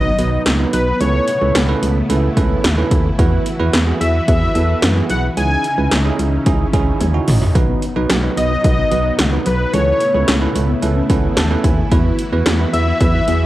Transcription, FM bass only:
Already playing: B1
0.19 B1
0.46 C#2
0.73 B1
1.01 C#2
1.42 C#2
1.55 C#2
1.83 C#2
2.10 C#2
2.37 C#2
2.64 D#2
2.91 D#2
3.19 E2
3.60 E2
3.74 E2
4.01 E2
4.28 E2
4.55 E2
4.83 F#2
5.10 B1
5.37 C#2
5.78 C#2
5.92 C#2
6.19 C#2
6.46 C#2
6.73 C#2
7.01 D#2
7.28 A1
7.55 B1
7.96 B1
8.10 B1
8.37 B1
8.65 B1
8.92 B1
9.19 C#2
9.46 B1
9.74 C#2
10.14 C#2
10.28 C#2
10.55 C#2
10.83 C#2
11.10 C#2
11.37 D#2
11.64 D#2
11.92 E2
12.33 E2
12.46 E2
12.73 E2
13.01 E2
13.28 E2

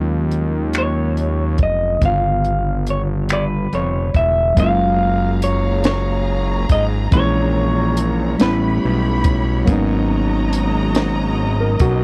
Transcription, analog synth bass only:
Already playing: D#2
1.60 F1
2.02 G1
3.73 F1
4.15 E1
4.58 F#1
6.70 G#1
7.13 A#1
8.42 A1
8.85 B1
9.68 G#1
11.81 B1

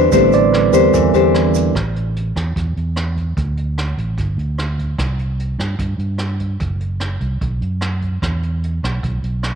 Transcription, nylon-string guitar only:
0.12 A3 D4 G4 C5
0.73 D4 G4 C5
0.93 E3
1.14 D4 G4 C5

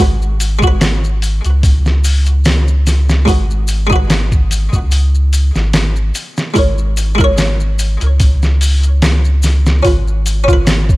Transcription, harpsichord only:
Already playing: G#3
0.00 F#4 B4
0.59 G#3
0.64 F#4 B4
3.25 G#3 D#4 F#4
3.30 B4
3.87 G#3 D#4
3.93 F#4 B4
6.54 G#3 E4 A#4
6.58 C#5
7.15 G#3 E4
7.21 A#4 C#5
9.83 C#4 F4
9.87 B4
10.44 C#4
10.49 F4
10.53 B4

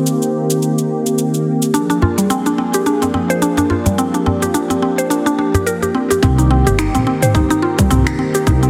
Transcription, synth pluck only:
1.74 D4
1.90 D4
2.02 F4
2.18 G3
2.30 C4
2.46 D4
2.58 C4
2.74 G4
2.86 D4
3.02 C4
3.14 C4
3.30 C5
3.42 D4
3.58 D4
3.70 F4
3.86 G3
3.98 C4
4.14 D4
4.26 C4
4.42 G4
4.54 D4
4.70 C4
4.82 C4
4.98 C5
5.10 D4
5.26 D4
5.39 D4
5.55 G4
5.66 A#4
5.82 G4
5.95 C4
6.10 G4
6.23 C4
6.38 D#4
6.51 C4
6.67 G4
6.79 D#4
6.95 C4
7.07 C4
7.22 C5
7.35 D#4
7.50 D#4
7.62 F4
7.79 G3
7.91 C4
8.07 D#4
8.19 C4
8.35 G4
8.47 D#4
8.63 C4

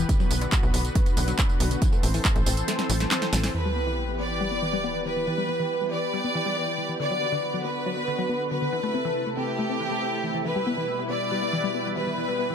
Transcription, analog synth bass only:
0.31 B1
0.63 B1
0.74 B1
1.17 B1
1.60 B1
2.03 A1
2.36 A1
2.46 A1
2.90 A1
3.33 A1

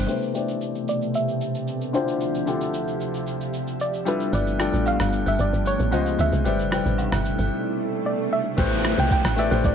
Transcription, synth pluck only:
Already playing: C5
0.89 D5
1.15 E5
1.95 C5
3.81 D5
4.08 B4
4.34 D5
4.88 F5
5.28 E5
5.41 D5
5.67 C#5
6.20 E5
8.06 D5
8.33 E5
9.00 G5
9.12 G5
9.39 E5
9.65 D5

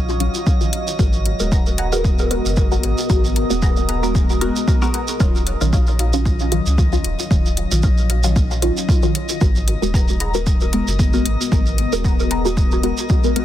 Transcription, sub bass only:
Already playing: A#1
0.99 G#1
1.40 D#1
2.45 F#1
2.83 G#1
3.10 G#1
3.50 D#1
5.20 D#1
5.61 A#1
6.66 C#2
7.04 D#1
7.31 D#1
7.71 A#1
9.41 G#1
9.82 D#1
10.87 F#1
11.26 G#1
11.52 G#1
11.93 D#1

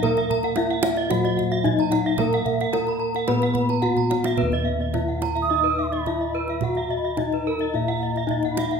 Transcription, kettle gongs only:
Already playing: A#2
0.06 A#4
0.57 E4
1.11 A#2
1.64 E4
2.19 A#4
2.74 E4
3.29 A#2
3.82 E4
4.37 B4
4.42 D#2
4.95 E4
6.07 E4
6.63 F#4
7.19 E4
7.75 A#2
8.30 E4

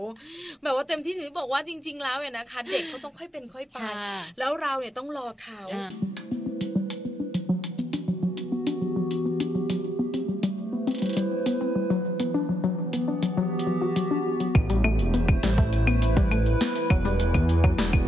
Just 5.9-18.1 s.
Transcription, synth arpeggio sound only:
6.02 G3
6.31 B3
6.46 C4
6.61 G3
6.75 G3
7.05 B3
7.20 D4
7.34 F#3
7.49 F#3
7.79 B3
7.93 D4
8.08 F#3
8.23 F#3
8.52 B3
8.67 D4
8.81 F#3
8.96 F#3
9.26 B3
9.40 D4
9.55 F#3
9.70 F#3
9.99 B3
10.14 C4
10.28 G3
10.43 G3
10.73 B3
10.87 C4
11.02 G3
11.17 G3
11.46 B3
11.61 C4
11.76 G3
11.90 F#3
12.20 B3
12.34 D4
12.49 F#3
12.64 F#3
12.93 B3
13.08 D4
13.23 F#3
13.37 F#3
13.67 F#3
13.81 F#4
13.96 F#3
14.11 D4
14.40 F#3
14.70 G3
14.84 A3
15.14 B3
15.43 G3
15.58 A3
15.87 B3
16.17 G3
16.31 A3
16.61 B3
16.90 F#3
17.05 G3
17.34 B3
17.64 F#3
17.79 G3

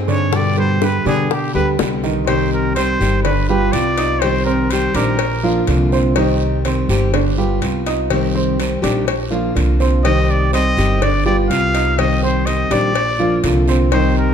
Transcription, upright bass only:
Already playing: G2
1.05 B2
1.55 D2
1.80 C2
3.01 G1
3.73 C2
4.94 A#1
5.68 C2
6.89 G1
7.61 C2
8.83 A#1
9.56 C2
10.77 G1
11.50 C2
12.71 A#1
13.44 C2

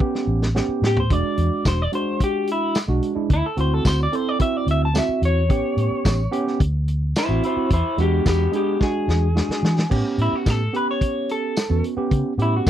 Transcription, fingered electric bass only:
0.27 A1
0.68 muted fingered electric bass stroke
0.82 A2
1.11 E1
1.38 E2
1.51 muted fingered electric bass stroke
1.65 E1
2.88 B1
3.16 muted fingered electric bass stroke
3.30 D2
3.57 D2
3.85 D2
4.67 D2
5.09 muted fingered electric bass stroke
5.22 E2
5.50 A1
5.77 A2
5.91 muted fingered electric bass stroke
6.05 A1
6.60 D2
7.29 A1
7.57 muted fingered electric bass stroke
7.70 E2
7.98 E2
8.26 E2
9.08 E2
9.49 muted fingered electric bass stroke
9.63 E3
9.91 A2
10.18 A2
10.32 muted fingered electric bass stroke
10.46 A2
11.70 E2
11.97 muted fingered electric bass stroke
12.11 C#3
12.38 A2

